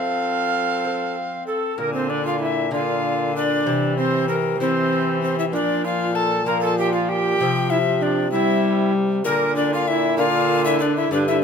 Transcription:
Already playing: lute F3, bassoon F3, viola C4, recorder A4 F5
0.84 lute C4 A4 C5
1.47 recorder A4
1.78 lute A#2, bassoon A#2, viola D3, recorder A#4
1.94 recorder C4 C5
2.10 recorder D4 D5
2.25 recorder F4 F5
2.39 recorder E4
2.43 recorder E5
2.71 viola D3, lute A#3 D4, recorder F4 F5
3.35 recorder D4 D5
3.65 bassoon C3, lute C3, viola E3
3.98 recorder C4 C5
4.29 recorder A#4
4.58 viola E3, lute C4 E4, recorder C4 C5
5.22 recorder C4 C5
5.38 recorder E4 E5
5.52 bassoon A#2, lute A#2, viola F3, recorder D4 D5
5.85 recorder F4 F5
6.14 recorder A4 A5
6.46 viola F3, lute A#3 F4, recorder A#4 A#5
6.61 recorder A4 A5
6.78 recorder G4 G5
6.93 recorder F4 F5
7.09 recorder G4 G5
7.39 lute C3 F3 C4, bassoon C3, viola F3
7.70 recorder E4 E5
8.00 recorder D4 D5
8.31 viola G3, lute C4, recorder E4 E5
8.36 lute G4
9.24 bassoon A#2, lute A#2, viola D3, recorder A#4
9.56 recorder D4 D5
9.73 recorder F4 F5
9.88 recorder E4 E5
10.18 viola D3, lute A#3 D4, recorder F4 F5
10.66 recorder E4 E5
10.80 recorder D4 D5
10.97 recorder E4 E5
11.11 lute G2, bassoon G2, viola D3, recorder D4 D5
11.28 recorder E4 E5

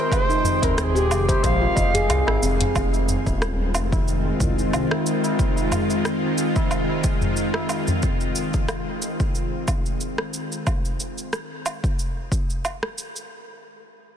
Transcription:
Already playing: synth drone D#3 G#3 C4 G5, handpan C5
0.00 native american-style wooden flute A#4
0.12 native american-style wooden flute C5, kick, closed hi-hat, cabasa, low woodblock
0.29 handpan D#4, tabla na, cabasa
0.44 tabla ge, cabasa
0.62 analog synth bass D#1, handpan C4, native american-style wooden flute A#4, kick, closed hi-hat, tabla na, tabla tin, cabasa
0.78 native american-style wooden flute A#4, cross-stick, closed hi-hat, cabasa
0.82 native american-style wooden flute G#4
0.95 handpan G4, cabasa
1.10 analog synth bass F1, cabasa, low woodblock
1.28 native american-style wooden flute G4, handpan C5, kick, closed hi-hat, tabla na, cabasa
1.44 analog synth bass A#1, native american-style wooden flute F5, kick, closed hi-hat, cabasa
1.61 handpan F4, tabla na
1.76 analog synth bass F1, handpan D#5, kick, tabla tin, cabasa
1.94 handpan G#4, closed hi-hat, tabla ge, cabasa
2.09 analog synth bass C2, handpan G#4, closed hi-hat, cabasa, low woodblock
2.26 analog synth bass G#1, cross-stick, tabla na, tabla tin
2.41 analog synth bass F1, handpan C4, tabla tin, cabasa
2.60 closed hi-hat, tabla ge, cabasa
2.75 analog synth bass F1, synth drone D#3 G#3 C4 F4, kick, cabasa, low woodblock
2.93 tabla na, cabasa
3.09 tabla ge, cabasa
3.26 analog synth bass D#1, kick, tabla tin, cabasa
3.42 cross-stick, cabasa
3.75 analog synth bass F1, cabasa, low woodblock
3.92 kick, tabla na, cabasa
4.08 cabasa
4.40 analog synth bass C2, kick, tabla ge, cabasa
4.59 cabasa
4.73 analog synth bass C2, cabasa, low woodblock
4.91 cross-stick, tabla na, tabla tin
5.06 cabasa
5.24 tabla na, cabasa
5.39 kick, cabasa
5.56 tabla na, cabasa
5.72 tabla ge, cabasa, low woodblock
5.90 tabla tin, cabasa
6.05 cross-stick, cabasa
6.38 cabasa
6.56 kick, tabla na, cabasa
6.71 cabasa, low woodblock
6.89 tabla na
7.04 kick, tabla tin, cabasa
7.21 tabla ge, cabasa
7.37 cabasa
7.54 cross-stick, tabla na, tabla tin
7.69 tabla tin, cabasa, low woodblock
7.87 tabla ge, cabasa
8.03 kick, cabasa
8.21 cabasa
8.36 cabasa
8.54 kick, cabasa
8.69 cross-stick, cabasa, low woodblock
9.02 cabasa
9.20 kick, cabasa
9.35 cabasa
9.68 kick, cabasa, low woodblock
9.86 cabasa
10.01 cabasa
10.18 cross-stick
10.34 cabasa
10.52 cabasa
10.67 kick, cabasa, low woodblock
10.85 cabasa
11.00 cabasa
11.18 cabasa
11.33 cross-stick, cabasa
11.66 cabasa, low woodblock
11.84 kick, cabasa
11.99 cabasa
12.32 kick, cabasa
12.50 cabasa
12.65 cabasa, low woodblock
12.83 cross-stick
12.98 cabasa
13.16 cabasa

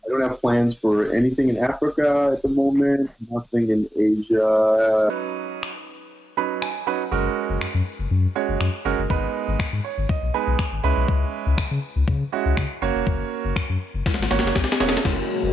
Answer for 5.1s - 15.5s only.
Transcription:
Already playing: grand piano F#3 C#4 D#4 B4
5.63 finger snap
6.37 grand piano F#3 C#4 D#4 B4 B5
6.62 grand piano G#5, finger snap
6.87 grand piano F#3 C#4 D#4 B4 F#5
7.11 sub bass F#1, grand piano G#3 C#4 F#4 A#4
7.50 sub bass F#1
7.61 sub bass F#2, finger snap
7.74 sub bass F#2
7.99 sub bass F#1
8.11 sub bass F#2
8.35 grand piano G#3 C#4 F#4 C#5
8.49 sub bass F#1
8.61 sub bass F#2, finger snap
8.85 sub bass F#1, grand piano G#3 C#4 F#4 A#4
8.98 sub bass F#1
9.10 sub bass G#1, grand piano G#3 B3 D#4 B4, kick
9.48 sub bass G#1
9.59 sub bass G#2, finger snap, kick
9.73 sub bass G#2
9.85 grand piano C#5
9.98 sub bass G#1
10.09 grand piano D#5, kick
10.22 sub bass B1
10.34 grand piano G#3 B3 D#4 B4 G#5
10.47 sub bass B1
10.59 finger snap, kick
10.72 sub bass G#1
10.84 sub bass C#2, grand piano G#3 C#4 E4 B4 B5
10.97 sub bass B1
11.08 sub bass C#2, kick
11.46 sub bass C#2
11.58 sub bass C#3, finger snap, kick
11.71 sub bass C#3
11.96 sub bass C#2
12.08 sub bass C#3, kick
12.32 grand piano G#3 C#4 E4 F#4
12.46 sub bass C#2
12.57 sub bass C#3, finger snap, kick
12.82 sub bass F#1, grand piano A#3 C#4 F#4 C#5
12.95 sub bass E1
13.07 sub bass F#1, kick
13.45 sub bass F#1
13.56 sub bass F#2, finger snap, kick
13.69 sub bass F#2
13.94 sub bass F#1
14.06 kick, snare
14.14 snare
14.19 sub bass G#1, snare
14.30 sub bass G#1, grand piano A#3 C#4 F#4 C#5, snare
14.39 snare
14.44 sub bass F#1, snare
14.56 sub bass A#1, kick, snare
14.64 snare
14.72 snare
14.80 sub bass E1, grand piano A#3 C#4 F#4 C#5, snare
14.89 snare
14.97 snare
15.05 sub bass F#1, french horn section C#3 F#3 G#3 A#3 F#4, grand piano G#3 C#4 A#4, kick, snare, crash, riser
15.43 sub bass F#1

